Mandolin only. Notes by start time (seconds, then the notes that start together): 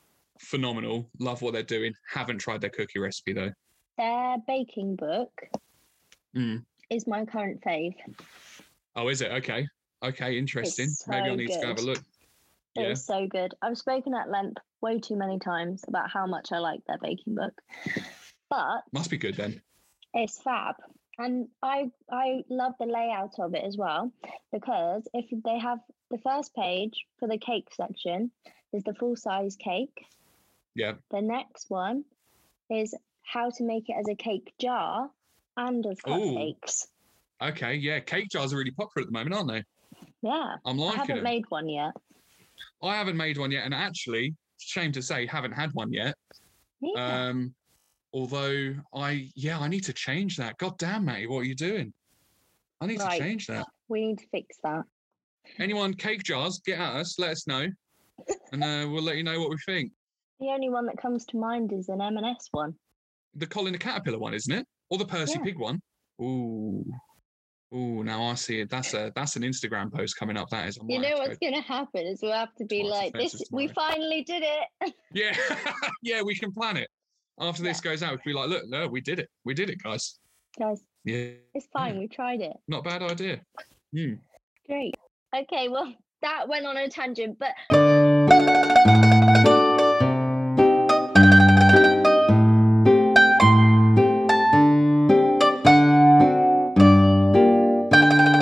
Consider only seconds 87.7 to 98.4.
87.73 D5
88.31 F#5
88.39 F#5
88.47 F#5
88.55 F#5
88.63 F#5
88.70 F#5
88.75 F#5
88.88 F#5
88.95 F#5
89.03 F#5
89.11 F#5
89.22 F#5
89.28 F#5
89.35 F#5
89.46 D5
89.79 D5
90.89 D#5
91.16 G5
91.23 G5
91.32 G5
91.40 G5
91.48 G5
91.57 G5
91.69 G5
91.76 G5
91.84 G5
92.04 D#5
93.16 G5
93.40 C6
94.29 A5
95.41 D5
95.67 F#5
96.80 D5
97.93 G5
98.02 G5
98.11 G5
98.19 G5
98.26 G5
98.34 G5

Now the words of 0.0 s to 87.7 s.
Phenomenal. Love what they're doing. Haven't tried their cookie recipe though. Their baking book Mm. is my current fave. Oh, is it? Okay. Okay, interesting. So Maybe I need to go have a look. It Yeah. so good. I've spoken at length way too many times about how much I like their baking book, but Must be good then. It's fab. And I I love the layout of it as well because if they have the first page for the cake section is the full size cake. Yeah. The next one is how to make it as a cake jar and as cupcakes. Okay. Yeah. Cake jars are really popular at the moment, aren't they? Yeah. I'm liking I haven't them. made one yet. I haven't made one yet. And actually, shame to say, haven't had one yet. Yeah. Um, although I, yeah, I need to change that. God damn, Matty, what are you doing? I need Right. to change that. we need to fix that. Anyone, cake jars, get at us, let us know. And uh, we'll let you know what we think. The only one that comes to mind is an M&S one. the Colin the Caterpillar one, isn't it? Or the Percy Yeah. Pig one? Ooh. Ooh, now I see it. That's a that's an Instagram post coming up. That is. You know what's going to happen is we'll have to be like, this. we finally did it. Yeah, yeah, we can plan it. After this goes out, we can be like, look, no, we did it. We did it, guys. Guys, Yeah, it's fine. We tried it. not a bad idea. Hmm. Great. Okay, well, that went on a tangent, but